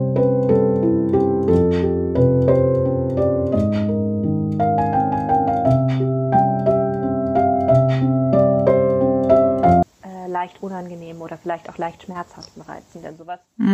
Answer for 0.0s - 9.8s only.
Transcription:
0, 0, Header, 1, 2, 480
1, 0, Start_track
1, 0, Key_signature, 0, "major"
1, 0, Tempo, 668896
1, 1081, Time_signature, 6, 3, 24, 8
1, 2045, Tempo, 695249
1, 4925, Tempo, 660066
1, 6965, End_track
2, 0, Start_track
2, 0, Title_t, "Felt piano"
2, 0, Program_c, 0, 0
2, 0, Control_c, 0, 64, 127
2, 0, Note_on_c, 0, 48, 38
2, 0, Note_on_c, 0, 55, 34
2, 0, Note_on_c, 0, 72, 65
2, 114, Note_on_c, 0, 71, 68
2, 118, Note_on_c, 0, 60, 40
2, 120, Note_off_c, 0, 72, 0
2, 264, Note_off_c, 0, 55, 0
2, 351, Note_on_c, 0, 69, 69
2, 358, Note_on_c, 0, 55, 39
2, 359, Note_off_c, 0, 71, 0
2, 504, Note_off_c, 0, 60, 0
2, 593, Note_on_c, 0, 64, 43
2, 744, Note_off_c, 0, 55, 0
2, 812, Note_on_c, 0, 67, 63
2, 818, Note_on_c, 0, 60, 41
2, 836, Note_off_c, 0, 69, 0
2, 981, Note_off_c, 0, 64, 0
2, 1052, Note_off_c, 0, 48, 0
2, 1061, Note_on_c, 0, 69, 69
2, 1063, Note_on_c, 0, 41, 48
2, 1065, Note_off_c, 0, 67, 0
2, 1068, Note_off_c, 0, 60, 0
2, 1093, Control_c, 0, 64, 0
2, 1214, Control_c, 0, 64, 127
2, 1309, Note_on_c, 0, 67, 38
2, 1545, Note_on_c, 0, 71, 70
2, 1547, Note_off_c, 0, 69, 0
2, 1551, Note_on_c, 0, 48, 38
2, 1698, Note_off_c, 0, 67, 0
2, 1779, Note_on_c, 0, 72, 71
2, 1784, Note_on_c, 0, 67, 38
2, 1793, Note_off_c, 0, 71, 0
2, 1943, Note_off_c, 0, 48, 0
2, 2047, Note_on_c, 0, 60, 33
2, 2181, Note_off_c, 0, 67, 0
2, 2266, Note_on_c, 0, 74, 58
2, 2273, Note_off_c, 0, 72, 0
2, 2273, Note_on_c, 0, 67, 34
2, 2428, Note_off_c, 0, 60, 0
2, 2488, Note_off_c, 0, 41, 0
2, 2509, Note_on_c, 0, 75, 53
2, 2515, Note_off_c, 0, 74, 0
2, 2518, Note_on_c, 0, 44, 35
2, 2519, Note_off_c, 0, 67, 0
2, 2538, Control_c, 0, 64, 0
2, 2634, Control_c, 0, 64, 127
2, 2760, Note_on_c, 0, 70, 29
2, 3001, Note_on_c, 0, 51, 30
2, 3156, Note_off_c, 0, 70, 0
2, 3250, Note_off_c, 0, 75, 0
2, 3250, Note_on_c, 0, 77, 58
2, 3251, Note_on_c, 0, 70, 31
2, 3375, Note_off_c, 0, 77, 0
2, 3378, Note_on_c, 0, 80, 54
2, 3396, Note_off_c, 0, 51, 0
2, 3479, Note_on_c, 0, 79, 56
2, 3492, Note_on_c, 0, 60, 30
2, 3499, Note_off_c, 0, 80, 0
2, 3611, Note_off_c, 0, 79, 0
2, 3613, Note_on_c, 0, 80, 50
2, 3642, Note_off_c, 0, 70, 0
2, 3729, Note_on_c, 0, 79, 51
2, 3734, Note_on_c, 0, 70, 30
2, 3738, Note_off_c, 0, 80, 0
2, 3856, Note_off_c, 0, 79, 0
2, 3857, Note_on_c, 0, 77, 56
2, 3883, Note_off_c, 0, 60, 0
2, 3951, Note_off_c, 0, 44, 0
2, 3977, Note_off_c, 0, 70, 0
2, 3978, Note_off_c, 0, 77, 0
2, 3978, Note_on_c, 0, 76, 60
2, 3982, Note_on_c, 0, 48, 42
2, 3994, Control_c, 0, 64, 0
2, 4128, Control_c, 0, 64, 127
2, 4220, Note_on_c, 0, 67, 32
2, 4444, Note_on_c, 0, 79, 62
2, 4451, Note_off_c, 0, 76, 0
2, 4455, Note_on_c, 0, 55, 32
2, 4597, Note_off_c, 0, 67, 0
2, 4676, Note_on_c, 0, 76, 65
2, 4681, Note_on_c, 0, 67, 35
2, 4685, Note_off_c, 0, 79, 0
2, 4831, Note_off_c, 0, 55, 0
2, 4929, Note_on_c, 0, 60, 35
2, 5067, Note_off_c, 0, 67, 0
2, 5163, Note_off_c, 0, 76, 0
2, 5166, Note_on_c, 0, 77, 67
2, 5172, Note_on_c, 0, 67, 36
2, 5319, Note_off_c, 0, 60, 0
2, 5384, Note_off_c, 0, 48, 0
2, 5405, Note_on_c, 0, 76, 69
2, 5411, Note_off_c, 0, 77, 0
2, 5414, Note_on_c, 0, 48, 44
2, 5426, Control_c, 0, 64, 0
2, 5541, Control_c, 0, 64, 127
2, 5558, Note_off_c, 0, 67, 0
2, 5646, Note_on_c, 0, 60, 36
2, 5874, Note_on_c, 0, 55, 38
2, 5876, Note_on_c, 0, 74, 71
2, 5884, Note_off_c, 0, 76, 0
2, 6026, Note_off_c, 0, 60, 0
2, 6118, Note_off_c, 0, 74, 0
2, 6121, Note_on_c, 0, 72, 80
2, 6122, Note_on_c, 0, 67, 44
2, 6259, Note_off_c, 0, 55, 0
2, 6369, Note_on_c, 0, 60, 45
2, 6504, Note_off_c, 0, 67, 0
2, 6578, Note_on_c, 0, 76, 81
2, 6587, Note_on_c, 0, 67, 44
2, 6600, Note_off_c, 0, 72, 0
2, 6750, Note_off_c, 0, 60, 0
2, 6813, Note_off_c, 0, 48, 0
2, 6823, Note_on_c, 0, 77, 81
2, 6831, Note_off_c, 0, 76, 0
2, 6831, Note_on_c, 0, 41, 55
2, 6835, Note_off_c, 0, 67, 0
2, 6857, Control_c, 0, 64, 0
2, 6965, Note_off_c, 0, 41, 0
2, 6965, Note_off_c, 0, 77, 0
2, 6965, End_track
0, 0, End_of_file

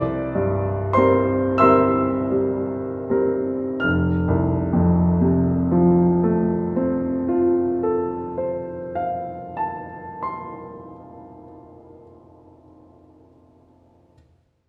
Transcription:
0, 0, Header, 1, 2, 480
1, 0, Start_track
1, 0, Key_signature, -1, "major"
1, 0, Tempo, 1197605
1, 386, Tempo, 1351351
1, 866, Tempo, 1522843
1, 1346, Time_signature, 12, 3, 24, 8
1, 1346, Tempo, 1348315
1, 2306, Tempo, 1290323
1, 3266, Tempo, 1385681
1, 5194, End_track
2, 0, Start_track
2, 0, Title_t, "Grand piano"
2, 0, Program_c, 0, 0
2, 0, Control_c, 0, 64, 127
2, 0, Note_on_c, 0, 36, 50
2, 0, Note_on_c, 0, 74, 52
2, 0, Note_on_c, 0, 86, 74
2, 141, Note_on_c, 0, 43, 40
2, 364, Note_off_c, 0, 74, 0
2, 374, Note_on_c, 0, 84, 64
2, 378, Note_on_c, 0, 72, 49
2, 379, Note_off_c, 0, 86, 0
2, 387, Note_on_c, 0, 55, 40
2, 389, Note_on_c, 0, 60, 40
2, 390, Note_on_c, 0, 70, 39
2, 521, Note_off_c, 0, 43, 0
2, 598, Note_off_c, 0, 72, 0
2, 602, Note_off_c, 0, 55, 0
2, 603, Note_off_c, 0, 60, 0
2, 603, Note_off_c, 0, 70, 0
2, 605, Note_off_c, 0, 84, 0
2, 605, Note_on_c, 0, 88, 68
2, 610, Note_on_c, 0, 76, 49
2, 610, Note_on_c, 0, 84, 50
2, 617, Note_on_c, 0, 55, 39
2, 619, Note_on_c, 0, 70, 40
2, 620, Note_on_c, 0, 60, 38
2, 852, Note_off_c, 0, 55, 0
2, 853, Note_off_c, 0, 70, 0
2, 854, Note_off_c, 0, 60, 0
2, 866, Note_on_c, 0, 55, 37
2, 1109, Note_off_c, 0, 55, 0
2, 1113, Note_on_c, 0, 55, 34
2, 1113, Note_on_c, 0, 60, 35
2, 1117, Note_on_c, 0, 70, 36
2, 1331, Note_off_c, 0, 76, 0
2, 1331, Note_off_c, 0, 84, 0
2, 1332, Note_off_c, 0, 36, 0
2, 1333, Note_off_c, 0, 55, 0
2, 1333, Note_off_c, 0, 60, 0
2, 1334, Note_on_c, 0, 89, 46
2, 1335, Note_off_c, 0, 70, 0
2, 1341, Note_off_c, 0, 88, 0
2, 1347, Note_on_c, 0, 29, 44
2, 1355, Control_c, 0, 64, 0
2, 1433, Control_c, 0, 64, 127
2, 1503, Note_on_c, 0, 36, 43
2, 1664, Note_on_c, 0, 41, 39
2, 1835, Note_on_c, 0, 48, 41
2, 2014, Note_on_c, 0, 53, 42
2, 2199, Note_on_c, 0, 57, 43
2, 2391, Note_on_c, 0, 60, 43
2, 2430, Note_off_c, 0, 89, 0
2, 2446, Note_off_c, 0, 29, 0
2, 2586, Note_on_c, 0, 65, 36
2, 2609, Note_off_c, 0, 36, 0
2, 2777, Note_off_c, 0, 41, 0
2, 2789, Note_on_c, 0, 69, 37
2, 2956, Note_off_c, 0, 48, 0
2, 2991, Note_on_c, 0, 72, 33
2, 3143, Note_off_c, 0, 53, 0
2, 3206, Note_on_c, 0, 77, 39
2, 3331, Note_off_c, 0, 57, 0
2, 3423, Note_on_c, 0, 81, 36
2, 3515, Note_off_c, 0, 60, 0
2, 3651, Note_on_c, 0, 84, 36
2, 3696, Note_off_c, 0, 65, 0
2, 3885, Note_off_c, 0, 69, 0
2, 4074, Note_off_c, 0, 72, 0
2, 4274, Note_off_c, 0, 77, 0
2, 4486, Note_off_c, 0, 81, 0
2, 4714, Note_off_c, 0, 84, 0
2, 5008, Control_c, 0, 64, 0
2, 5194, End_track
0, 0, End_of_file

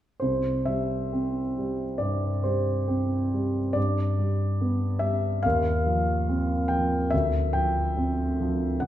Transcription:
0, 0, Header, 1, 2, 480
1, 0, Start_track
1, 0, Key_signature, 0, "major"
1, 0, Tempo, 907716
1, 121, Time_signature, 4, 2, 24, 8
1, 598, Tempo, 877193
1, 2038, Tempo, 842697
1, 4947, End_track
2, 0, Start_track
2, 0, Title_t, "Grand piano"
2, 0, Program_c, 0, 0
2, 104, Note_on_c, 0, 72, 50
2, 116, Note_on_c, 0, 36, 34
2, 213, Control_c, 0, 64, 127
2, 346, Note_on_c, 0, 76, 55
2, 354, Note_off_c, 0, 72, 0
2, 361, Note_on_c, 0, 55, 26
2, 596, Note_on_c, 0, 60, 29
2, 743, Note_off_c, 0, 55, 0
2, 843, Note_on_c, 0, 55, 29
2, 984, Note_off_c, 0, 60, 0
2, 1057, Note_off_c, 0, 36, 0
2, 1063, Note_on_c, 0, 74, 56
2, 1073, Note_off_c, 0, 76, 0
2, 1076, Note_on_c, 0, 43, 31
2, 1226, Note_off_c, 0, 55, 0
2, 1312, Note_off_c, 0, 74, 0
2, 1312, Note_on_c, 0, 72, 50
2, 1319, Note_on_c, 0, 55, 26
2, 1462, Note_off_c, 0, 43, 0
2, 1554, Note_on_c, 0, 60, 31
2, 1704, Note_off_c, 0, 55, 0
2, 1804, Note_on_c, 0, 55, 30
2, 1941, Note_off_c, 0, 60, 0
2, 2021, Note_on_c, 0, 74, 61
2, 2034, Note_on_c, 0, 43, 36
2, 2035, Note_off_c, 0, 72, 0
2, 2041, Note_off_c, 0, 55, 0
2, 2049, Control_c, 0, 64, 0
2, 2149, Control_c, 0, 64, 127
2, 2279, Note_on_c, 0, 55, 28
2, 2521, Note_on_c, 0, 59, 30
2, 2664, Note_off_c, 0, 55, 0
2, 2739, Note_on_c, 0, 76, 63
2, 2749, Note_on_c, 0, 55, 31
2, 2752, Note_off_c, 0, 74, 0
2, 2899, Note_off_c, 0, 59, 0
2, 2972, Note_off_c, 0, 43, 0
2, 2986, Note_off_c, 0, 76, 0
2, 2986, Note_on_c, 0, 77, 69
2, 2991, Note_off_c, 0, 55, 0
2, 3004, Note_on_c, 0, 39, 43
2, 3005, Control_c, 0, 64, 0
2, 3087, Control_c, 0, 64, 127
2, 3235, Note_on_c, 0, 53, 31
2, 3476, Note_on_c, 0, 60, 34
2, 3618, Note_off_c, 0, 53, 0
2, 3701, Note_on_c, 0, 79, 67
2, 3708, Note_off_c, 0, 77, 0
2, 3714, Note_on_c, 0, 53, 32
2, 3857, Note_off_c, 0, 60, 0
2, 3935, Note_off_c, 0, 39, 0
2, 3942, Note_on_c, 0, 76, 67
2, 3948, Note_off_c, 0, 79, 0
2, 3954, Note_off_c, 0, 53, 0
2, 3960, Note_on_c, 0, 38, 41
2, 3963, Control_c, 0, 64, 0
2, 4052, Control_c, 0, 64, 127
2, 4185, Note_on_c, 0, 79, 68
2, 4192, Note_off_c, 0, 76, 0
2, 4195, Note_on_c, 0, 53, 33
2, 4434, Note_on_c, 0, 60, 35
2, 4584, Note_off_c, 0, 53, 0
2, 4680, Note_on_c, 0, 53, 37
2, 4820, Note_off_c, 0, 60, 0
2, 4900, Note_off_c, 0, 38, 0
2, 4908, Note_on_c, 0, 78, 63
2, 4913, Note_off_c, 0, 79, 0
2, 4918, Note_on_c, 0, 37, 47
2, 4919, Note_off_c, 0, 53, 0
2, 4928, Control_c, 0, 64, 0
2, 4947, Note_off_c, 0, 37, 0
2, 4947, Note_off_c, 0, 78, 0
2, 4947, End_track
0, 0, End_of_file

